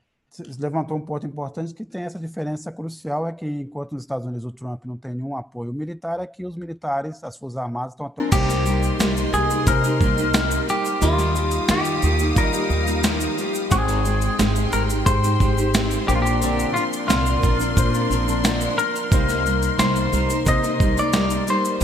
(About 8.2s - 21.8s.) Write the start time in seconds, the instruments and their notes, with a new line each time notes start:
Already playing: steel-string acoustic guitar F3 C4 D4 A#4, grand piano A#3 D4 C5 D5 F5 G#5 A#5
8.32 upright bass C2, steel-string acoustic guitar C3 G3 A#3 G4, grand piano A#3 D#4 C5, clean electric guitar G4, string section A#4 D#5 C6, kick, crash, shaker
8.50 snare, shaker
8.65 steel-string acoustic guitar G3 A#3 D#4 G4, shaker
8.83 shaker
8.99 upright bass C2, steel-string acoustic guitar C3 G3 A#3 D#4 G4, snare, shaker
9.17 shaker
9.32 upright bass C2, steel-string acoustic guitar G3 A#3 D#4 G4, clean electric guitar G#4, shaker
9.50 steel-string acoustic guitar A#3 D#4 G4, shaker
9.67 upright bass C3, grand piano A#3 D#4 C5, clean electric guitar A#4, kick, shaker
9.84 steel-string acoustic guitar A#3 D#4 G4, shaker
10.00 upright bass C2, steel-string acoustic guitar G3 A#3 D#4 G4, kick, shaker
10.17 steel-string acoustic guitar A#3 D#4 G4, shaker
10.34 steel-string acoustic guitar C3 G3 A#3 D#4 G4, snare, shaker
10.51 shaker
10.67 steel-string acoustic guitar G3 A#3 D#4 G4, clean electric guitar G4, shaker
10.85 shaker
11.00 upright bass D#2, steel-string acoustic guitar D#3 F3 A#3 D#4 G4, grand piano G3 F4 D#5, clean electric guitar F4, string section G4 F5 D#6, shaker
11.18 snare, shaker
11.35 steel-string acoustic guitar F3 A#3 D#4 G4, shaker
11.51 shaker
11.68 upright bass F2, steel-string acoustic guitar D#3 F3 A#3 D#4 G4, clean electric guitar G4, snare, shaker
11.85 shaker
12.02 upright bass D#2, steel-string acoustic guitar F3 A#3 D#4 G4, shaker
12.19 steel-string acoustic guitar A#3 D#4 G4, shaker
12.36 upright bass D#3, grand piano G3 F4 D5, clean electric guitar A#4, kick, shaker
12.44 grand piano D#5
12.53 steel-string acoustic guitar A#3 D#4 G4, shaker
12.69 upright bass D#2, steel-string acoustic guitar F3 A#3 D#4 G4, shaker
12.85 steel-string acoustic guitar A#3 D#4 G4, shaker
13.03 steel-string acoustic guitar D#3 F3 A#3 D#4 G4, snare, shaker
13.20 shaker
13.37 steel-string acoustic guitar F3 A#3 D#4 G4, shaker
13.54 shaker
13.70 upright bass G#1, grand piano G#3 C5 G5, steel-string acoustic guitar G#3 C4 D#4, string section G#3 G5 C6, clean electric guitar G#4, kick, shaker
13.88 snare, shaker
14.04 steel-string acoustic guitar G#3 C4 D#4, shaker
14.21 shaker
14.38 upright bass G#1, steel-string acoustic guitar G#3 C4 D#4 G4, snare, shaker
14.56 shaker
14.72 upright bass G#1, steel-string acoustic guitar G#3 C4 D#4 G4, clean electric guitar A#4, shaker
14.89 steel-string acoustic guitar C4 D#4 G4, shaker
15.06 upright bass G#2, grand piano G#3 G4 C5, clean electric guitar C5, kick, shaker
15.23 steel-string acoustic guitar C4 D#4 G4, shaker
15.40 upright bass G#1, steel-string acoustic guitar G#3 C4 D#4 G4, kick, shaker
15.57 steel-string acoustic guitar C4 D#4 G4, shaker
15.74 steel-string acoustic guitar G#3 C4 D#4 G4, snare, shaker
15.91 shaker
16.07 upright bass A#1, steel-string acoustic guitar F3 C4 D4 A#4, grand piano A#3 D4 C5, clean electric guitar G4, string section A#4 D5, shaker
16.15 clean electric guitar F4
16.22 clean electric guitar G4, shaker
16.26 shaker
16.41 steel-string acoustic guitar A#2 D3 F3 C4 D4 A#4, shaker
16.59 shaker
16.74 steel-string acoustic guitar F3 C4 D4 A#4, clean electric guitar F4, shaker
16.93 shaker
17.07 upright bass C2, steel-string acoustic guitar A#2 D3 F3 C4 D4 A#4, clean electric guitar F4, snare, shaker
17.26 shaker
17.41 upright bass A#1, steel-string acoustic guitar F3 C4 D4 A#4, kick, shaker
17.58 steel-string acoustic guitar F3 C4 D4 A#4, shaker
17.76 upright bass A#2, grand piano A#3 D4 C5, kick, shaker
17.92 steel-string acoustic guitar F3 C4 D4 A#4, shaker
18.09 upright bass A#1, steel-string acoustic guitar F3 C4 D4 A#4, shaker
18.26 steel-string acoustic guitar F3 C4 D4 A#4, shaker
18.42 steel-string acoustic guitar A#2 D3 F3 C4 D4 A#4, snare, shaker
18.61 shaker
18.77 steel-string acoustic guitar F3 C4 D4 A#4, clean electric guitar A#4, shaker
18.96 shaker
19.11 upright bass C2, steel-string acoustic guitar C3 G3 A#3 D#4 A#4, grand piano A#3 D#4 C5, string section D#4 A#4, kick, shaker
19.29 snare, shaker
19.45 steel-string acoustic guitar G3 A#3 D#4 A#4, shaker
19.62 shaker
19.78 upright bass C2, steel-string acoustic guitar C3 G3 A#3 D#4 A#4, clean electric guitar C5, snare, shaker
19.96 shaker
20.12 upright bass C2, steel-string acoustic guitar G3 A#3 D#4 A#4, shaker
20.30 steel-string acoustic guitar A#3 D#4 A#4, shaker
20.45 upright bass C3, grand piano A#3 D#4 C5, clean electric guitar D#5, kick, shaker
20.63 steel-string acoustic guitar A#3 D#4 A#4, shaker
20.80 upright bass C2, steel-string acoustic guitar G3 A#3 D#4 A#4, kick, shaker
20.96 steel-string acoustic guitar A#3 D#4 A#4, clean electric guitar D5, shaker
21.13 steel-string acoustic guitar C3 G3 A#3 D#4 A#4, snare, shaker
21.30 shaker
21.47 steel-string acoustic guitar G3 A#3 D#4 A#4, clean electric guitar C5, shaker
21.65 shaker
21.80 steel-string acoustic guitar D#3 F3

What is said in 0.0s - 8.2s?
levantou um ponto importante que tem essa diferença crucial, é que enquanto nos Estados Unidos o Trump não tem nenhum apoio militar, aqui os militares, as Forças Armadas estão até